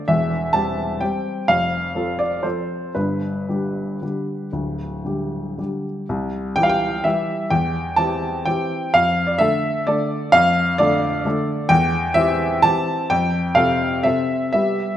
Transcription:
0.08 0.53 E1 medium
0.08 0.53 E2 medium
0.08 0.54 E5 medium
0.53 0.97 G3 soft
0.53 0.97 C4 soft
0.53 0.98 G4 medium
0.53 1.01 A5 loud
1.01 1.45 G3 soft
1.01 1.44 C4 soft
1.01 1.45 G4 soft
1.01 1.48 G5 medium
1.48 1.94 F1 medium
1.48 1.94 F2 medium
1.48 2.19 F5 loud
1.95 2.41 F3 soft
1.95 2.41 C4 soft
1.95 2.41 A4 medium
2.19 2.44 D5 medium
2.43 2.92 F3 soft
2.43 2.92 C4 soft
2.43 2.92 A4 medium
2.43 2.95 C5 medium
2.95 3.47 G1 medium
2.95 3.47 G2 medium
2.95 5.84 B4 medium
3.49 3.98 D3 soft
3.49 3.98 G3 soft
3.49 3.98 G4 soft
4.02 4.49 D3 soft
4.02 4.50 G3 soft
4.02 4.50 G4 soft
4.52 5.03 D1 soft
4.52 5.03 D2 medium
5.05 5.54 D3 soft
5.05 5.54 G3 soft
5.05 5.55 G4 soft
5.58 6.05 D3 soft
5.58 6.05 G3 soft
5.58 6.05 G4 soft
6.09 6.55 C2 medium
6.56 7.01 E3 medium
6.56 7.01 G3 medium
6.56 7.01 G4 medium
6.56 6.63 G5 loud
6.63 6.70 F5 medium
6.69 7.04 G5 loud
7.04 7.47 E3 medium
7.04 7.48 G3 medium
7.04 7.48 G4 medium
7.04 7.51 E5 medium
7.50 7.96 E2 medium
7.50 7.97 G5 loud
7.96 8.42 E3 medium
7.96 8.42 C4 medium
7.96 8.43 G4 medium
7.96 8.46 A5 loud
8.45 8.90 E3 medium
8.45 8.90 C4 medium
8.45 8.90 G4 medium
8.45 8.93 G5 loud
8.94 9.38 F2 medium
8.94 9.28 F5 loud
9.27 9.39 D5 medium
9.38 9.83 D3 medium
9.38 9.83 A3 medium
9.38 9.83 A4 medium
9.38 9.86 E5 loud
9.87 10.29 D3 medium
9.87 10.29 A3 medium
9.87 10.29 A4 medium
9.87 10.33 D5 medium
10.32 10.77 F2 medium
10.32 10.78 F5 loud
10.78 11.21 D3 medium
10.78 11.21 A3 medium
10.78 11.22 A4 medium
10.78 11.71 D5 loud
11.25 11.67 D3 medium
11.25 11.67 A3 medium
11.25 11.67 A4 medium
11.69 12.14 E2 medium
11.69 12.15 G5 loud
12.14 12.59 E3 medium
12.14 12.59 C4 medium
12.14 12.59 G4 medium
12.14 12.62 E5 loud
12.62 13.06 E3 medium
12.62 13.06 C4 medium
12.62 13.06 G4 medium
12.62 13.09 A5 loud
13.10 13.54 F2 medium
13.10 13.55 G5 loud
13.55 14.00 C3 medium
13.55 14.00 C4 medium
13.55 14.00 A4 medium
13.55 14.03 F5 loud
14.03 14.50 C3 medium
14.03 14.50 C4 medium
14.03 14.50 A4 medium
14.03 14.51 E5 loud
14.53 14.89 G3 medium
14.53 14.94 B3 soft
14.53 14.94 G4 medium
14.53 14.97 E5 loud

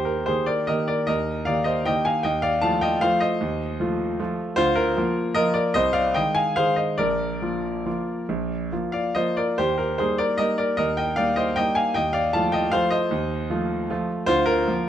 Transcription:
0.00 0.26 D#2 medium
0.00 0.06 G4 medium
0.00 0.26 C5 loud
0.05 0.26 G4 medium
0.05 0.27 A#4 medium
0.26 0.65 D#3 soft
0.26 0.65 A#3 soft
0.26 0.65 G4 medium
0.26 0.47 G#4 medium
0.26 0.47 C5 medium
0.46 0.67 A#4 medium
0.46 0.68 D5 medium
0.67 1.05 D#3 medium
0.67 1.06 A#3 medium
0.67 1.06 G4 medium
0.67 0.87 A#4 medium
0.67 0.89 D#5 loud
0.88 1.07 A#4 medium
0.88 1.08 D5 medium
1.07 1.46 D#2 medium
1.07 1.44 A#4 medium
1.07 1.46 D#5 loud
1.45 1.83 D#3 medium
1.45 1.83 A#3 soft
1.45 1.83 G4 medium
1.45 1.65 D5 medium
1.45 1.66 F5 loud
1.64 1.85 C5 medium
1.64 1.85 D#5 loud
1.85 2.21 D#3 medium
1.85 2.21 A#3 medium
1.85 2.21 G4 medium
1.85 2.04 D#5 medium
1.85 2.05 G5 loud
2.05 2.23 F5 medium
2.05 2.24 G#5 loud
2.23 2.62 D#2 medium
2.23 2.42 D#5 medium
2.23 2.43 G5 loud
2.42 2.61 D5 medium
2.42 2.62 F5 loud
2.62 2.99 F3 medium
2.62 2.99 A3 medium
2.62 2.99 F4 medium
2.62 2.81 F5 medium
2.62 2.82 A5 loud
2.81 3.01 D#5 medium
2.81 3.02 G5 loud
3.01 3.37 F3 medium
3.01 3.37 A3 medium
3.01 3.37 F4 medium
3.01 3.20 C5 medium
3.01 3.21 F5 loud
3.20 4.35 C5 medium
3.20 4.38 D#5 loud
3.41 3.78 D#2 medium
3.80 4.16 F3 medium
3.80 4.16 A3 medium
3.80 4.16 F4 medium
4.19 4.54 F3 medium
4.19 4.54 A3 medium
4.19 4.55 F4 medium
4.56 4.95 D2 medium
4.56 4.75 F4 loud
4.56 4.76 C5 loud
4.76 4.96 F4 medium
4.76 5.34 A#4 loud
4.97 5.32 F3 medium
4.97 5.33 A#3 medium
4.97 5.33 F4 medium
5.34 5.71 F3 medium
5.34 5.72 A#3 medium
5.34 5.72 F4 medium
5.34 5.54 A#4 loud
5.34 5.55 D#5 loud
5.54 5.73 A#4 medium
5.54 5.74 D5 medium
5.74 6.14 C2 medium
5.74 5.93 C5 loud
5.74 5.94 D#5 loud
5.93 6.13 D5 medium
5.93 6.14 F5 loud
6.14 6.54 D#3 medium
6.14 6.54 G#3 medium
6.14 6.54 G#4 medium
6.14 6.35 D#5 medium
6.14 6.36 G5 loud
6.35 6.54 F5 medium
6.35 6.57 G#5 loud
6.56 6.95 D#3 medium
6.56 6.96 G#3 medium
6.56 6.96 G#4 medium
6.56 6.76 C5 loud
6.56 6.78 F5 loud
6.76 6.97 C5 medium
6.76 6.98 D#5 medium
6.98 7.40 A#1 medium
6.98 8.89 A#4 medium
6.98 8.92 D5 loud
7.42 7.82 F3 soft
7.42 7.82 A#3 medium
7.42 7.82 F4 soft
7.86 8.25 F3 soft
7.86 8.25 A#3 medium
7.86 8.25 F4 medium
8.29 8.70 A#1 medium
8.72 9.13 F3 soft
8.72 9.13 A#3 soft
8.72 9.13 F4 medium
8.92 9.15 D5 medium
8.92 9.16 F5 medium
9.15 9.56 F3 soft
9.15 9.56 A#3 soft
9.15 9.56 F4 medium
9.15 9.37 C5 medium
9.15 9.38 D#5 loud
9.37 9.58 A#4 medium
9.37 9.59 D5 medium
9.58 9.99 D#2 medium
9.58 9.77 G4 medium
9.58 9.79 C5 loud
9.78 9.98 G4 medium
9.78 9.99 A#4 medium
9.98 10.36 G3 medium
9.98 10.36 A#3 soft
9.98 10.36 D#4 medium
9.98 10.18 G#4 medium
9.98 10.19 C5 medium
10.18 10.37 A#4 medium
10.18 10.39 D5 loud
10.38 10.74 G3 medium
10.38 10.75 A#3 medium
10.38 10.75 D#4 medium
10.38 10.58 A#4 medium
10.38 10.58 D#5 loud
10.58 10.77 A#4 medium
10.58 10.78 D5 medium
10.77 11.16 D#2 medium
10.77 10.96 A#4 medium
10.77 10.97 D#5 loud
10.97 11.16 D#5 medium
10.97 11.17 G5 loud
11.16 11.53 G3 soft
11.16 11.54 A#3 medium
11.16 11.54 D#4 medium
11.16 11.36 D5 medium
11.16 11.37 F5 loud
11.36 11.56 C5 medium
11.36 11.55 D#5 loud
11.56 11.92 G3 medium
11.56 11.92 A#3 medium
11.56 11.93 D#4 medium
11.56 11.75 D#5 medium
11.56 11.76 G5 loud
11.75 11.94 F5 medium
11.75 11.95 G#5 loud
11.94 12.34 D#2 medium
11.94 12.14 D#5 loud
11.94 12.14 G5 loud
12.13 12.33 D5 medium
12.13 12.33 F5 loud
12.33 12.70 F3 medium
12.33 12.70 A3 medium
12.33 12.70 F4 medium
12.33 12.52 F5 medium
12.33 12.53 A5 loud
12.52 12.72 D#5 medium
12.52 12.72 G5 loud
12.72 13.08 F3 medium
12.72 13.08 A3 medium
12.72 13.08 F4 medium
12.72 12.90 C5 loud
12.72 12.92 F5 loud
12.91 14.05 C5 medium
12.91 14.08 D#5 loud
13.11 13.49 D#2 medium
13.50 13.86 F3 medium
13.50 13.86 A3 medium
13.50 13.86 F4 medium
13.90 14.25 F3 medium
13.90 14.25 A3 medium
13.90 14.25 F4 medium
14.26 14.66 D2 medium
14.26 14.45 F4 loud
14.26 14.46 C5 loud
14.46 14.67 F4 medium
14.46 14.88 A#4 loud
14.68 14.88 F3 medium
14.68 14.88 A#3 medium
14.68 14.88 F4 medium

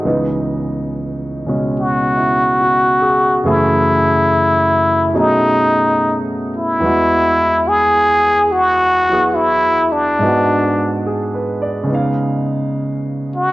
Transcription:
0.05 3.44 C#2 soft
0.05 1.45 C#3 soft
0.05 3.43 E3 soft
0.05 3.45 B3 soft
0.05 3.45 D#4 soft
1.46 3.45 B2 soft
1.46 3.43 C#3 soft
1.46 3.45 G#3 soft
1.46 3.45 C#4 soft
1.80 3.48 F#4 medium
2.17 2.77 E4 soft
2.61 3.27 F#4 soft
3.02 3.45 G#4 soft
3.44 5.12 F#2 soft
3.44 5.13 C#3 soft
3.44 5.13 E3 soft
3.44 5.13 A3 soft
3.44 5.17 E4 medium
3.44 5.13 G#4 medium
5.14 6.82 B2 soft
5.14 6.81 F#3 soft
5.14 6.82 A3 soft
5.14 6.82 C#4 soft
5.14 6.19 D#4 medium
5.14 6.82 G#4 soft
5.14 6.82 D#5 soft
6.56 7.70 E4 medium
6.80 10.18 E2 soft
6.80 10.19 E3 soft
6.80 10.19 G#3 soft
6.85 10.21 F#4 soft
7.68 8.53 G#4 medium
8.52 9.36 F#4 medium
9.09 10.20 F#3 soft
9.09 10.20 B3 soft
9.09 10.21 E4 soft
9.09 10.22 G#4 soft
9.35 9.94 E4 medium
9.92 11.04 D4 medium
10.19 11.88 G#2 soft
10.19 11.85 G#3 soft
10.19 11.87 B3 soft
10.23 11.90 D4 soft
10.23 11.91 F#4 soft
11.06 11.58 G#4 soft
11.34 11.77 B4 soft
11.62 12.05 D5 soft
11.83 13.53 C#3 soft
11.83 13.53 G#3 soft
11.89 13.53 B3 soft
11.89 13.53 D#4 soft
11.94 13.53 F5 soft
13.36 13.53 F#4 medium

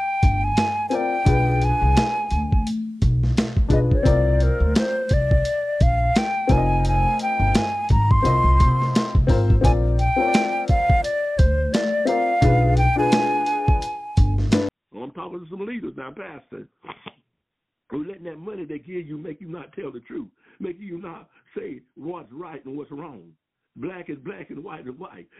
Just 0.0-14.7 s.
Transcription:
0.00 0.46 G5 medium
0.23 0.50 G1 medium
0.23 kick medium
0.23 closed hi-hat medium
0.44 0.87 G#5 loud
0.57 snare loud
0.57 closed hi-hat medium
0.89 1.14 C4 medium
0.89 1.15 F4 medium
0.89 0.97 G#5 medium
0.89 closed hi-hat medium
0.93 1.15 A#4 medium
0.93 1.16 D5 medium
0.93 1.66 G5 loud
1.25 1.69 B1 loud
1.25 2.12 D4 medium
1.25 2.13 F4 medium
1.25 2.14 G#4 medium
1.25 kick loud
1.25 closed hi-hat medium
1.29 2.14 B4 medium
1.62 2.67 G#5 loud
1.62 closed hi-hat medium
1.82 1.93 C2 medium
1.97 snare loud
1.97 closed hi-hat medium
2.31 2.58 D2 medium
2.31 closed hi-hat medium
2.52 kick medium
2.67 closed hi-hat medium
3.02 3.29 B1 medium
3.02 kick medium
3.02 closed hi-hat medium
3.23 snare soft
3.37 snare loud
3.37 closed hi-hat medium
3.57 kick medium
3.68 3.86 B1 medium
3.68 3.93 D4 medium
3.68 3.93 F4 medium
3.68 3.94 G#4 medium
3.68 3.95 B4 medium
3.68 kick medium
3.68 closed hi-hat medium
3.73 3.79 D#5 medium
3.91 4.45 D5 medium
3.91 kick medium
4.03 4.48 C2 medium
4.03 4.91 C4 medium
4.03 4.92 F4 medium
4.03 4.92 A#4 medium
4.03 kick loud
4.03 closed hi-hat medium
4.07 4.93 D5 medium
4.40 4.77 A#4 medium
4.40 closed hi-hat medium
4.60 4.72 D2 medium
4.75 5.15 C5 medium
4.75 snare loud
4.75 closed hi-hat medium
5.09 5.38 C2 medium
5.09 kick loud
5.09 closed hi-hat medium
5.13 5.84 D5 medium
5.31 kick medium
5.45 closed hi-hat medium
5.81 6.08 A#1 medium
5.81 6.19 F5 medium
5.81 kick medium
5.81 closed hi-hat medium
6.16 6.54 G5 medium
6.16 snare loud
6.16 closed hi-hat medium
6.47 7.04 F1 medium
6.47 7.61 C4 medium
6.47 7.62 F4 medium
6.47 7.63 A#4 medium
6.47 6.58 D5 medium
6.47 kick loud
6.47 closed hi-hat medium
6.52 6.86 G#5 medium
6.58 7.66 D#5 medium
6.85 7.19 G#5 loud
6.85 closed hi-hat medium
7.19 7.59 G5 loud
7.19 closed hi-hat medium
7.40 7.51 G1 medium
7.55 7.91 G#5 medium
7.55 snare loud
7.55 closed hi-hat medium
7.89 8.17 G#1 medium
7.89 8.13 A#5 loud
7.89 kick medium
7.89 closed hi-hat medium
8.11 9.15 C6 loud
8.11 kick medium
8.22 8.40 C2 medium
8.22 9.09 C4 medium
8.22 9.10 F4 medium
8.22 9.10 A#4 medium
8.22 9.11 D#5 medium
8.22 closed hi-hat loud
8.44 8.62 C2 medium
8.60 8.87 C3 loud
8.60 kick medium
8.60 closed hi-hat medium
8.82 snare soft
8.95 snare loud
8.95 closed hi-hat medium
9.15 9.26 C2 medium
9.15 kick medium
9.27 9.56 G#1 medium
9.27 9.51 C4 medium
9.27 9.52 F4 medium
9.27 9.52 A#4 medium
9.27 9.53 C5 medium
9.27 kick medium
9.27 open hi-hat soft
9.50 kick medium
9.61 10.06 A#1 medium
9.61 9.94 C4 medium
9.61 9.95 F4 medium
9.61 9.96 A#4 medium
9.61 9.96 D5 medium
9.61 9.72 G#5 loud
9.61 kick loud
9.61 closed hi-hat medium
9.99 10.65 G5 loud
9.99 closed hi-hat medium
10.16 11.00 C4 medium
10.16 11.00 F4 medium
10.16 11.01 A#4 medium
10.20 10.25 C#5 medium
10.27 11.05 D5 medium
10.34 snare loud
10.34 closed hi-hat loud
10.68 11.01 F5 medium
10.68 kick medium
10.68 closed hi-hat medium
10.90 kick medium
11.04 11.40 D5 loud
11.04 closed hi-hat loud
11.38 11.66 D2 medium
11.38 11.75 C5 medium
11.38 kick medium
11.38 closed hi-hat medium
11.73 12.08 D5 medium
11.73 snare loud
11.73 closed hi-hat loud
12.05 12.30 C4 medium
12.05 12.31 F4 medium
12.05 12.31 A#4 medium
12.05 12.77 F5 loud
12.05 closed hi-hat medium
12.09 12.32 D5 medium
12.41 12.85 B1 loud
12.41 12.74 D4 medium
12.41 12.75 F4 medium
12.41 12.75 G#4 medium
12.41 12.76 B4 medium
12.41 kick loud
12.41 closed hi-hat medium
12.77 12.96 G5 loud
12.77 closed hi-hat medium
12.96 13.79 D4 medium
12.96 13.79 F4 medium
12.96 13.80 G#4 medium
12.96 13.81 B4 medium
12.96 14.34 G#5 loud
13.12 snare loud
13.12 closed hi-hat loud
13.46 closed hi-hat medium
13.68 kick medium
13.82 closed hi-hat loud
14.17 14.44 G1 medium
14.17 kick medium
14.17 closed hi-hat medium
14.38 snare soft
14.52 14.69 D4 medium
14.52 14.69 B4 medium
14.52 snare loud
14.52 closed hi-hat loud

